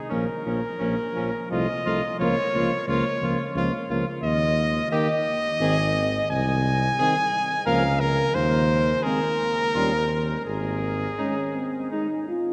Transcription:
Already playing: G#4
0.09 A#1 F3 A#3 C#4 A#4
0.45 A#1 F3 A#3 C#4
0.79 A#1 F3 A#3 C#4
1.14 A#1 F3 A#3 C#4
1.50 C2 F3 A3 F4 D#5
1.84 C2 F3 A3 F4
2.19 C#2 F3 A#3 F4 C#5
2.54 C#2 F3 A#3 F4
2.88 C#2 F3 A#3 F4 C#5
3.21 C#2 F3 A#3 F4
3.55 C#2 F3 A#3 F4
3.89 C#2 F3 A#3 F4
4.22 D#2 D#5
4.91 D#3 A#3 G4 D#5
5.60 G#1 D#3 C4 G#4
6.30 C2 G#5
6.99 D#3 C4 G#4
7.66 C#2 F3 A#3 A#4 F5
8.00 A#4
8.34 D#2 C5
9.02 G#3 C4 G#4 A#4
9.74 D#2 G3 C#4 F4
10.45 G#1 G#4
11.18 G#3 C#4 D#4
11.56 C4
11.91 G#3 D#4
12.28 F4

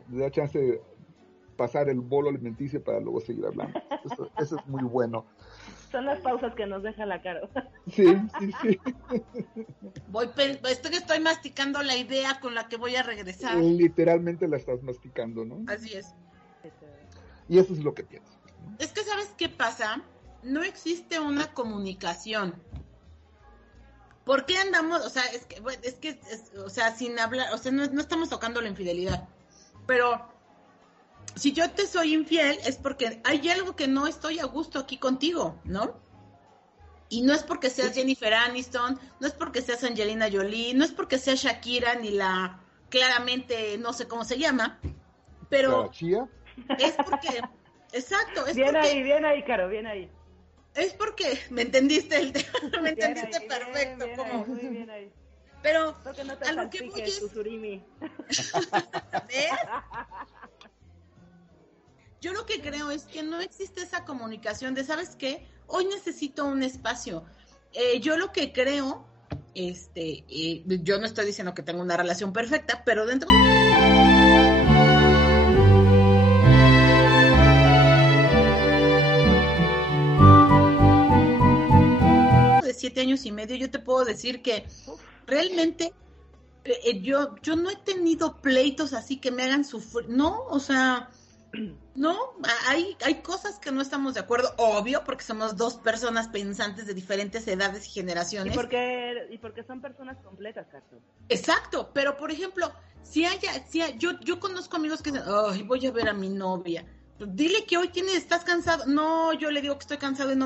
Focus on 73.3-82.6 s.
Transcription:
Already playing: C2 A4 C5 B5
73.47 A5
73.76 C2 E4 G5
74.07 A4 C5 A5
74.38 G5
74.66 D2 F#4 A4 C5 F#5
74.97 A4 C5
75.55 G1 G2 G4 B4
75.85 G4 B4
76.15 C5
76.44 C2 C3 E4 A4 E5
76.76 E4 A4
77.07 A5
77.36 C#2 C#3 E4 A4 E5 G5
77.67 E4 A4 F#5
77.99 E5
78.29 D2 D3 G4 B4 D5
78.62 G4 B4
79.25 D2 F#3 F#4 A4
79.57 E3 F#4 A4
79.89 D3
80.19 G1 G2 D4 G4 B4 D6
80.49 G1 G2 D4 G4 B4 B5
80.79 G1 G2 D4 G4 B4 G5
81.09 F#1 F#2 B3 D#4 B4 A5
81.40 F#1 F#2 B3 D#4 B4 B5
81.70 F#1 F#2 B3 D#4 B4 A5
82.01 E1 E2 B3 E4 B4 G5
82.31 E1 E2 B3 E4 B4

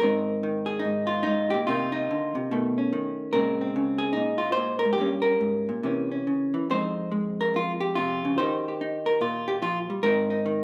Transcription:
0.00 G#2 D#3 C4 A#4
0.04 D#4
0.43 D#3
0.66 G#4
0.79 D#4
0.85 G#2
1.07 F4
1.23 G#2 D#4
1.50 A#2 G4
1.67 C3 D#3 A#3 D#4 F4
1.92 D#4
2.11 D3
2.35 C3
2.51 B2 D#3 A3
2.78 C#4
2.93 D#3
3.33 A#2 C#3 G#3 C4 A#4
3.61 C4
3.76 C#3
3.98 G#4
4.13 A#2 D#4
4.38 F4
4.52 C5
4.57 A#2
4.79 A#4
4.85 G#2
4.93 G4
4.98 G2 G3 A#3 C#4
5.22 A#4
5.41 G#2
5.69 A#2
5.83 C3 E3 A#3 C#4
6.12 C#4
6.27 C#3
6.54 E3
6.70 F2 G#3 C4 D#4 C5
7.12 G#3
7.41 A#4
7.54 F2 F4
7.80 G4
7.95 C3 F4
8.25 C#3
8.38 D#3 D#4 G4 C5
8.68 G4
8.81 D#4
9.06 A#4
9.21 A#2 F4
9.48 G4
9.62 F3 F4
9.90 G3
10.03 G#2 D#3 C4 D#4 A#4
10.30 D#4
10.46 D#3

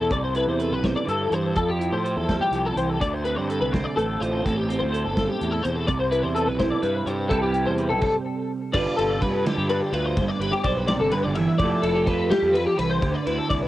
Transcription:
Already playing: B2 C4 A4
0.00 A4
0.10 C2 C3 D5, kick, closed hi-hat
0.24 C5
0.34 E4 B4, closed hi-hat
0.47 E2 C5
0.59 A4 B4, closed hi-hat
0.71 B1 B4
0.83 C3 C5, kick, snare, closed hi-hat
0.96 D5
1.05 G2 D3 A4, closed hi-hat
1.29 G2 E3 C5, closed hi-hat
1.54 F2 F3 A4, kick, closed hi-hat
1.69 G4
1.79 E4, closed hi-hat
1.92 A2 C5
2.04 C5, closed hi-hat
2.16 E2 A4
2.28 G3, kick, snare, closed hi-hat
2.41 G4
2.51 C2 F3, closed hi-hat
2.65 A4
2.76 C2 E3 C5, closed hi-hat
2.89 A4
3.00 D2 D3 D5, kick, closed hi-hat
3.13 C5
3.24 C4 B4, closed hi-hat
3.35 G2 C5
3.49 A4, closed hi-hat
3.61 C2 B4
3.72 C4 C5, kick, snare, closed hi-hat
3.84 D5
3.96 A1 A3 A4, closed hi-hat
4.20 A1 F4 C5, closed hi-hat
4.42 A1 A2 A4, kick, closed hi-hat
4.56 G4
4.69 C4, closed hi-hat
4.79 D2 C5
4.93 A4, closed hi-hat
5.04 G1 A4
5.16 G2, kick, snare, closed hi-hat
5.28 G4
5.38 E2 A2, closed hi-hat
5.51 A4
5.63 E2 B2 C5, closed hi-hat
5.75 A4
5.87 C2 C3 D5, kick, closed hi-hat
5.99 C5
6.11 E4 B4, closed hi-hat
6.22 E2 C5
6.35 A4 B4, closed hi-hat
6.47 B1 B4
6.59 E4 C5, kick, snare, closed hi-hat
6.70 D5
6.82 G2 G3 B4, closed hi-hat
7.06 G2 G4 C5, closed hi-hat
7.29 C2 C3 G3 E4 G4 A4 B4, kick, closed hi-hat
7.42 G4
7.54 E4, closed hi-hat
7.66 E2 C5
7.78 B4, closed hi-hat
7.89 B1 A4
8.01 kick, crash
8.73 G1 G2 G3 D4 F4 B4 D5, kick, crash
8.96 G1 F4 A4, ride
9.21 G2 B4, kick, ride
9.45 D3 G4, snare, ride
9.57 G2
9.69 D4 B4, ride
9.81 G4
9.92 D2 F4 B4, ride
10.04 C5
10.17 G1 G2, kick, ride
10.28 D5
10.39 G1 G4 B4, ride
10.52 G4
10.64 B1 C5 D5, kick, ride
10.76 B4
10.87 C3 D5, snare, ride
10.99 G1 A4
11.11 G2 D3 B4, ride
11.23 G1 D5
11.35 E3 E5, ride
11.58 F1 F3 A3 E4 D5, kick, ride
11.63 G4 A4
11.82 F1 E4 A4, ride
11.95 G4
12.06 F2 A4 B4, kick, ride
12.31 G3 G4, snare, ride
12.42 F2
12.53 F3 B4, ride
12.66 G4
12.77 C2 E3 B4, ride
12.90 C5
13.01 D2 D3, kick, ride
13.14 D5
13.26 D2 E4 B4, ride
13.38 A4
13.50 C2 D5, kick, ride
13.62 B4

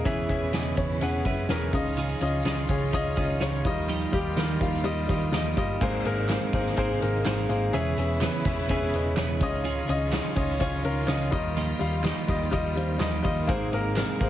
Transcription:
0.05 E1 C#3 E3 G#3 B3 C#4 E4 G#4 B4 E5, kick, closed hi-hat
0.28 E1 B3 C#4 E4 G#4 B4 E5, kick, closed hi-hat
0.53 E1 C#3 E3 B3 C#4 E4 G#4 B4 D#5, snare, closed hi-hat
0.76 E1 C#4 G#4 C#5, kick, closed hi-hat
1.01 E1 B3 C#4 E4 G#4 B4 F#5, closed hi-hat
1.25 F#1 B3 C#4 E4 G#4 B4 E5, kick, closed hi-hat
1.49 E1 C#3 E3 B3 C#4 E4 G#4 A#4 B4, snare, closed hi-hat
1.72 C#2 C#3 D#3 F3 C#4 D#4 F4 G#4 D#5, kick, open hi-hat
1.97 C#3 C#4 D#4 F4 G#4, closed hi-hat
2.09 closed hi-hat
2.21 C#2 C#4 D#4 F4 G#4 D#5, closed hi-hat
2.44 C#2 C#3 C#4 D#4 F4 G#4 D#5, snare, closed hi-hat
2.69 C#2 C#4 F4 G#4, kick, closed hi-hat
2.92 C#2 C#4 D#4 F4 G#4 D#5, kick, closed hi-hat
3.16 C#2 C#4 D#4 F4 G#4 D#5, kick, closed hi-hat
3.40 C#2 C#3 C#4 D#4 F4 G#4 C#5, snare, closed hi-hat
3.64 D#2 D#3 F3 G3 A#3 D#4 F4 G4 D#5, kick, open hi-hat
3.88 D#3 F3 A#3 D#4 G4 D#5, closed hi-hat
4.01 closed hi-hat
4.12 D#2 G3 A#3 D#4 F4 G4 D#5, kick, closed hi-hat
4.36 D#2 D#3 F3 G3 A#3 D#4 F4 G4 A#4 D#5, snare, closed hi-hat
4.60 D#2 G3 F4 F5, kick, closed hi-hat
4.73 snare
4.84 D#2 G3 A#3 D#4 F4 G4 D#5, closed hi-hat
5.08 D#2 G3 A#3 D#4 F4 G4 D#5, kick, closed hi-hat
5.32 D#2 D#3 F3 G3 A#3 D#4 F4 G4 D#5, snare, closed hi-hat
5.45 closed hi-hat
5.57 G1 G3 A#3 D#4 F4 G4 D#5, kick, closed hi-hat
5.80 G#1 G#2 C3 D#3 G#3 A#3 C4 D#4 G#4 A#4 C5, kick, crash
6.05 G#1 A#3 C4 D#4 G#4 A#4, closed hi-hat
6.29 G#2 G#3 A#3 C4 D#4 G#4 A#4 C5, snare, clap, closed hi-hat
6.53 G#1 A#3 C4 D#4 G#4 A#4 C5, kick, closed hi-hat
6.66 snare
6.77 G#1 A#3 C4 D#4 G#4 A#4 C5, kick, closed hi-hat
7.01 G#1 A#3 G#4 A#4, closed hi-hat
7.25 G#1 G#2 G#3 A#3 C4 D#4 G#4 A#4 C5, snare, clap, closed hi-hat
7.49 G#1 A#3 C4 D#4 G#4 A#4 C5, closed hi-hat
7.73 E1 C#3 E3 G#3 B3 C#4 E4 G#4 B4 E5, closed hi-hat
7.97 E1 B3 C#4 E4 G#4 B4 E5, closed hi-hat
8.21 C#3 E3 B3 C#4 E4 G#4 B4, snare, clap, closed hi-hat
8.45 E1 B3 C#4 E4 G#4 B4 E5, kick, closed hi-hat
8.58 snare
8.68 E1 B3 C#4 E4 G#4 B4 E5, kick, closed hi-hat
8.93 E1 B4 D#5, closed hi-hat
9.16 E1 C#3 E3 B3 E4 G#4 B4 C#5 E5, snare, clap, closed hi-hat
9.40 C#2 C#3 D#3 F3 C#4 D#4 F4 G#4 D#5, kick, closed hi-hat
9.64 C#3 C#4 D#4 F4 G#4, closed hi-hat
9.87 C#2 C#4 D#4 F4 G#4 D#5, closed hi-hat
10.12 C#3 C#4 D#4 F4 G#4 D#5, snare, clap, closed hi-hat
10.35 C#2 C#4 D#4 F4 G#4 D#5, kick, closed hi-hat
10.48 snare
10.59 C#2 C#4 D#4 F4 G#4 C#5, kick, closed hi-hat
10.84 C#2 C#4 F4 A#4, closed hi-hat
11.07 C#2 C#3 C#4 D#4 F4 G#4 D#5, snare, clap, closed hi-hat
11.31 D#2 D#3 G3 A#3 D#4 F4 G4 D#5, kick, closed hi-hat
11.56 D#3 F3 A#3 D#4 G4 D#5, closed hi-hat
11.79 D#2 G3 D#4 F4 G4 D#5 F5, closed hi-hat
11.83 A#3
12.03 D#3 F3 G3 A#3 D#4 F4 G4 D#5, snare, clap, closed hi-hat
12.28 D#2 G3 A#3 D#4 F4 G4 D#5, kick, closed hi-hat
12.41 snare
12.51 D#2 G3 A#3 D#4 F4 G4 D#5, kick, closed hi-hat
12.75 D#2 G3 F4 C5, closed hi-hat
12.98 D#2 D#3 F3 G3 A#3 D#4 F4 G4 D#5, snare, clap, closed hi-hat
13.23 D#2 G3 A#3 D#4 F4 G4 D#5, kick, open hi-hat
13.47 G#1 G#2 C3 G#3 A#3 C4 D#4 G#4 A#4 C5, kick, closed hi-hat
13.72 G#1 A#3 C4 D#4 G#4 A#4, closed hi-hat
13.96 G#2 G#3 A#3 C4 D#4 G#4 A#4, snare, clap, closed hi-hat
14.20 G#1 A#3 C4 D#4 G#4 A#4 C5, kick, closed hi-hat

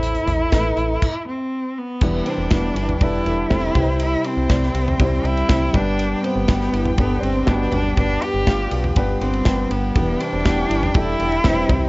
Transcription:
Already playing: A1 A2 A3 E4 C5
0.03 closed hi-hat
0.15 closed hi-hat
0.27 A1, closed hi-hat, floor tom
0.52 A1 A3 E4 B4, kick, snare, closed hi-hat
0.77 A1, closed hi-hat
1.02 kick, crash
1.28 C4
1.78 B3
2.01 E1 E3 G3 D4 E4 B4 D5 G5, kick, crash
2.25 C3 C4 D4, ride
2.38 E1
2.50 E1 B2 G3 B3 D4 E4 B4, kick, snare, ride
2.75 G1 E3 E4, ride
2.88 floor tom, ride
3.00 E1 D3 G3 D4 E4 B4, kick, ride
3.25 E1 D3 D4, ride
3.50 E1 C3 G3 C4 D4 E4 A4, kick, snare, ride
3.75 C2 C3 G3 C4 E4 B4 C5, kick, ride
3.83 C5
4.00 E4, ride
4.24 C4, ride
4.37 C2
4.49 C2 G3 C4 E4 D5, kick, snare, ride
4.63 snare
4.74 C2, ride
4.88 floor tom
4.99 C2 G3 C4 E4 C5, kick, ride
5.24 C2 E4, ride
5.37 ride
5.49 C2 G3 C4 E4 C5, kick, snare, ride
5.73 G1 G2 G3 B3 D4 B4, kick, ride
5.99 ride
6.22 C3 B3 C4, ride
6.36 G1
6.48 G1 B2 G3 B3 D4 B4, kick, snare, ride
6.61 snare
6.71 G1 E3 E4, ride
6.85 floor tom
6.98 G1 D3 G3 B3 D4 B4, kick, ride
7.21 G1 C3 C4, ride
7.46 G1 B2 G3 B3 D4 G4, kick, snare, ride
7.72 G1 G2 D4, floor tom, ride
7.97 G1 G3 B3 D4 B4, kick, ride
8.22 G4, ride
8.34 G1
8.47 G1 G3 B3 D4 F4, kick, snare, ride
8.71 B1, ride
8.84 floor tom
8.96 G1 G3 B3 D4 B4, kick, ride
9.21 G1 C4, ride
9.34 ride
9.46 G1 G3 B3 D4 B4, kick, snare, ride
9.71 G1 B3, ride
9.95 E1 E3 G3 D4 E4 B4 D5 G5, kick, ride
10.20 C3 C4 D4, ride
10.33 E1
10.44 E1 B2 G3 B3 D4 E4 G4, kick, snare, ride
10.69 G1 E3 E4, ride
10.83 floor tom
10.94 E1 D3 G3 D4 E4 A4, kick, ride
11.19 E1 D3 D4, ride
11.32 ride
11.44 E1 C3 G3 C4 D4 E4 B4, kick, snare, ride
11.68 C2 C3 G3 C4 E4 C5 G5, kick, floor tom, ride

